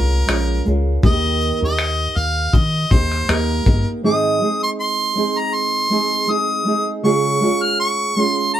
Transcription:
Already playing: C2 G#3 C#4 F4 A#4
0.27 A#1 G#3 C#4 F4 A#4, finger snap, shaker
0.65 C#2 G#3 C#4 F4 A#4, shaker
1.03 D#2 D#3 A#3 D#4 G4 A#4 D#5, kick, shaker
1.40 shaker
1.61 D#2 D#4 G4 A#4 D#5
1.78 finger snap, shaker
2.16 D#2 F5, shaker
2.53 D#3 D#5, kick, shaker
2.91 D#2 A#3 D#4 G4 A#4 C5, kick, shaker
3.12 finger snap, shaker
3.28 D#2 A#3 D#4 G4 A#4, finger snap, shaker
3.65 G1 A#3 D#4 G4 A#4, kick, shaker
4.03 G#2 D#3 G#3 C4 D#4 G#4 D#6
4.41 G#3 C4 D#4 G#4
4.63 C6
4.80 C6
5.15 G#3 C4 D#4 G#4
5.38 A#5
5.54 C6
5.90 G#3 C4 D#4 G#4
6.27 G#3 C4 D#4 G#4 D#6
6.65 G#3 C4 D#4 G#4
7.03 C#3 G#3 C#4 F4 G#4 C#6
7.41 G#3 C#4 F4 G#4
7.62 F6
7.80 C#6
8.16 G#3 C#4 F4 G#4 C6
8.38 C6
8.54 A#5

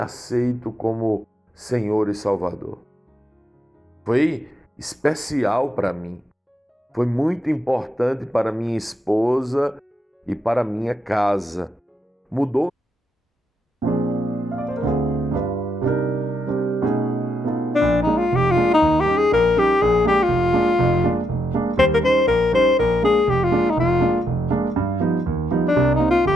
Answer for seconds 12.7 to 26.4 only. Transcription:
13.82 A#2 F3 C4
13.86 D4 G#4
14.51 F5
14.58 D5
14.68 C5
14.77 A#4
14.82 D2 D3 C4 F4
14.87 G#4
15.32 G2 G3 D4 F4
15.36 B4
15.82 C3 G3 D4
15.86 D#4 A#4
16.47 G3 C4 D4 G4
16.82 B2 A3 C#4 D#4 G#4
17.45 B3 D#4 F4 A4
17.75 D4
17.81 A#1
18.02 D#4
18.07 G#3 A#3 D4
18.18 F4
18.32 F1 G4
18.51 F4
18.56 G#3 A#3 D4
18.74 D#4
18.82 D#2
19.00 G4
19.06 G3 C#4 D#4
19.17 G#4
19.32 A#1 A#4
19.56 G3 C#4 D#4 G4
19.82 A#1 G#4
20.05 G#3 A#3 D4 G4
20.23 F4
20.28 F1
20.53 G#3 A#3 D4
20.79 F1 F2
21.04 G#3 A#3 D4
21.29 F1
21.54 G#3 A#3 D4
21.77 D#2 G3 C5
21.94 A#4
22.03 G3 C#4 D#4 C5
22.27 A#1 A#4
22.52 G3 C#4 D#4 C5
22.79 A#1 A#4
23.02 G#3 A#3 D4 G#4
23.27 F1 G4
23.44 F4
23.52 G#3 A#3 D4
23.70 D#4
23.77 F1 F4
24.00 G#3 A#3 D4
24.26 F1
24.50 G#3 A#3 D4
24.76 G2
25.00 F3 G3 B3 D#4
25.26 D#2
25.51 F3 G3 B3 D#4
25.68 D4
25.76 C2 C3
25.94 D#4
25.99 A#3 C4 D#4
26.11 F4
26.25 G1 G4

